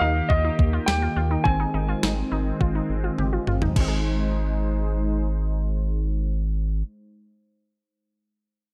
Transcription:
Already playing: D#3 A#3 G4
0.00 D#2 D#4 F5
0.29 D#2 F4 D#5, kick
0.44 D#4
0.59 D#2, kick
0.73 F4
0.86 D#2 G4 G5, snare
1.02 F4
1.16 D#2 F4
1.31 D#4
1.44 G#1 G#3 C4 G#5, kick
1.60 D#4
1.74 G#1 D#4
1.88 F4
2.03 G#1 D#4, snare
2.32 G#1 D#4
2.61 G#1 F4, kick
2.75 D#4
2.90 G#1
3.04 F4
3.18 G#1 G4, high tom
3.33 F4
3.47 G#1 F4, mid tom
3.62 D#4, floor tom
3.76 G#1 G#3 D#4 C5, kick, crash
3.80 C4 D#4
3.88 G#4

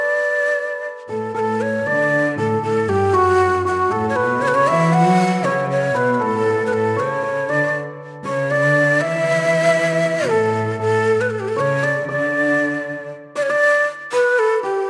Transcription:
Already playing: A4 B4 D5
1.09 A2 A4
1.34 A2 A4 A#4
1.39 A4
1.61 C#5
1.87 D3 D5
2.38 A2 A4
2.63 A2 A4
2.88 G2 G4
3.13 F#2 F#4
3.65 F#4
3.90 A2 A4
4.09 C#5
4.16 B2 B4
4.41 C#3 C#5
4.48 B4
4.55 C#3 C#5
4.67 E3 E5
4.74 D5
4.79 E5
4.92 F#3 F#5
5.44 C#3 C#5
5.71 C#5
5.94 B2 B4
6.14 B4
6.20 A2 A4
6.26 A4
6.35 A4
6.44 A4
6.50 A4
6.58 A4
6.66 B4
6.71 A2 A4
6.96 C#3 C#5
7.23 C#5
7.49 D3 D5
8.25 C#3 C#5
8.51 C#3 D5
8.62 D3
9.01 E3 E5
9.08 E5
9.16 E5
9.24 E5
9.32 E5
9.39 E5
9.45 E5
9.53 E5
9.62 E5
9.69 E5
9.77 E5
9.85 E5
9.93 E5
9.98 E5
10.06 E5
10.13 E5
10.22 B2
10.29 A2 A4
10.79 A2 A4
11.21 B4
11.30 A4
11.40 G4
11.49 A4
11.56 C#3 C#5
11.83 D5
12.08 C#3 D5
12.19 D3
13.36 D5
13.42 C#5
13.49 D5
14.12 B4
14.39 A4
14.63 G4

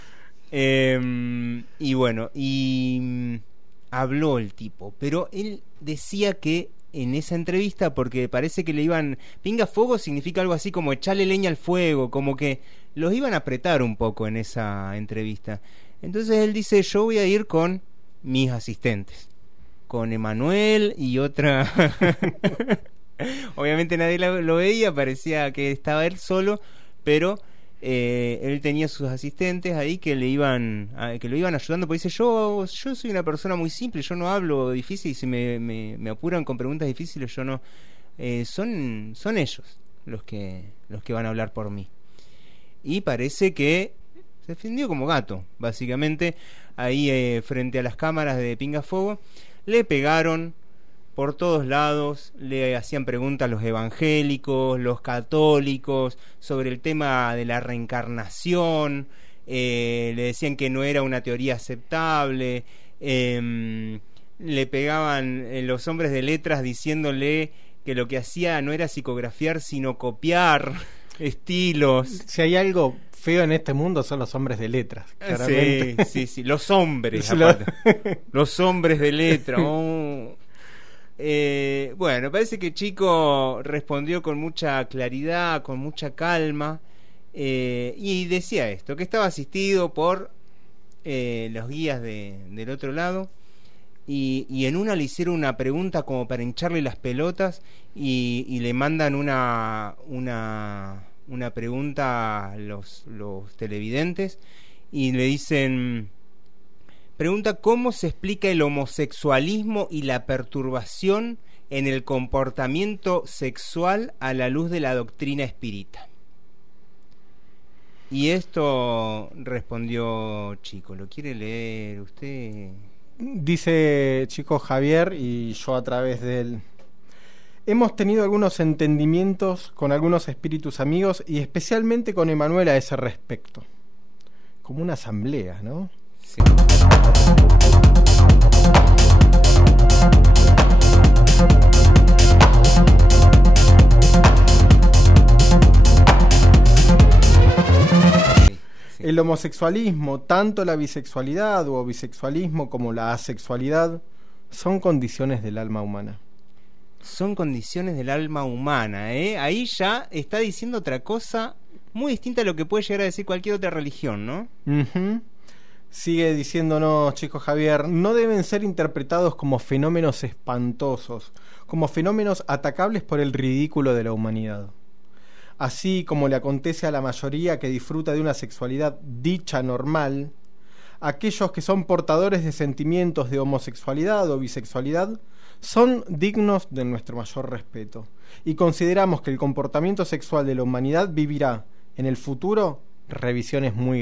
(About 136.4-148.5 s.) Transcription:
Already playing: F4 C5 F5
136.46 F2, kick, closed hi-hat
136.58 F1 F3, closed hi-hat
136.69 F1 F2, open hi-hat
136.81 F1 F2, closed hi-hat
136.92 G#2, kick, clap, closed hi-hat
137.04 F1 A#2, closed hi-hat
137.15 F1 D#2, open hi-hat
137.27 F1 F3, closed hi-hat
137.38 F2, kick, closed hi-hat
137.49 F1 F2, closed hi-hat
137.61 F1 D#2, open hi-hat
137.72 F1 F2, closed hi-hat
137.84 F2, kick, closed hi-hat
137.95 F1 F3, closed hi-hat
138.06 F1 F2, open hi-hat
138.18 F1 F2, closed hi-hat
138.29 G#2, kick, closed hi-hat
138.41 F1 A#2, closed hi-hat
138.52 F1 D#2, open hi-hat
138.64 F1 F3, closed hi-hat
138.75 F2, kick, clap, closed hi-hat
138.87 F1 F2, closed hi-hat
138.98 F1 D#2, open hi-hat
139.10 F1 F2, closed hi-hat
139.21 F2, kick, closed hi-hat
139.33 F1 F3, closed hi-hat
139.44 F1 F2, open hi-hat
139.56 F1 F2, closed hi-hat
139.67 G#2, kick, closed hi-hat
139.79 F1 A#2, closed hi-hat
139.90 F1 D#2, open hi-hat
140.01 F1 F3, closed hi-hat
140.13 F2, kick, closed hi-hat
140.24 F1 F2, closed hi-hat
140.35 F1 D#2, open hi-hat
140.47 F1 F2, closed hi-hat
140.58 F2, kick, clap, closed hi-hat
140.70 F1 F3, closed hi-hat
140.81 F1 F2, open hi-hat
140.93 F1 F2, closed hi-hat
141.04 G#2, kick, closed hi-hat
141.16 F1 A#2, closed hi-hat
141.27 F1 F3, open hi-hat
141.39 F1 F3, closed hi-hat
141.50 F2, kick, closed hi-hat
141.62 F1 F2, closed hi-hat
141.73 F1 D#2, open hi-hat
141.85 F1 F2, closed hi-hat
141.96 F2, kick, closed hi-hat
142.08 F1 F3, closed hi-hat
142.19 F1 F2, open hi-hat
142.30 F1 F2, closed hi-hat
142.42 G#2, kick, clap, closed hi-hat
142.53 F1 A#2, closed hi-hat
142.64 F1 F3, open hi-hat
142.76 F1 F3, closed hi-hat
142.87 F2, kick, closed hi-hat
142.99 F1 F2, closed hi-hat
143.10 F1 D#2, open hi-hat
143.22 F1 F2, closed hi-hat
143.33 F2, kick, closed hi-hat
143.45 F1 F3, closed hi-hat
143.56 F1 F2, open hi-hat
143.68 F1 F2, closed hi-hat
143.79 G#2, kick, closed hi-hat
143.91 F1 A#2, closed hi-hat
144.02 F1 F3, open hi-hat
144.13 F1 F3, closed hi-hat
144.25 F2, kick, clap, closed hi-hat
144.36 F1 F2, closed hi-hat
144.48 F1 D#2, open hi-hat
144.59 F1 F2, closed hi-hat
144.70 F2, kick, closed hi-hat, riser
144.82 F1 F3, closed hi-hat
144.93 F1 F2, open hi-hat
145.05 F1 F2, closed hi-hat
145.16 G#2, kick, closed hi-hat
145.28 F1 A#2, closed hi-hat
145.39 F1 F3, open hi-hat
145.51 F1 F3, closed hi-hat
145.62 F2, kick, closed hi-hat
145.74 F1 F2, closed hi-hat
145.85 F1 D#2, open hi-hat
145.97 F1 F2, closed hi-hat
146.08 F2, kick, clap, closed hi-hat
146.20 F1 F3, closed hi-hat
146.31 F1 F2, open hi-hat
146.43 F1 F2, closed hi-hat
146.54 G#2, kick, closed hi-hat
146.65 F1 A#2, open hi-hat
146.77 F1 F3, open hi-hat
146.88 F1 F3, closed hi-hat
147.00 F2, kick, closed hi-hat
147.11 F1 F2, closed hi-hat
147.22 F1 D#2, open hi-hat
147.34 F1 F2, closed hi-hat
147.46 F2
147.57 F3
147.69 F2
147.80 F3
147.91 F3
148.03 F3
148.14 F3
148.26 F1
148.37 F2, kick, closed hi-hat, crash, sub drop

